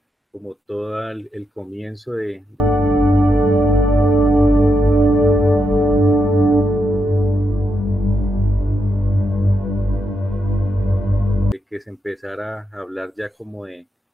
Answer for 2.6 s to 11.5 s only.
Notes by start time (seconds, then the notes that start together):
Already playing: G1 G2 D4 A4 D5 F#5
6.63 G1 G2 G3
9.72 A#4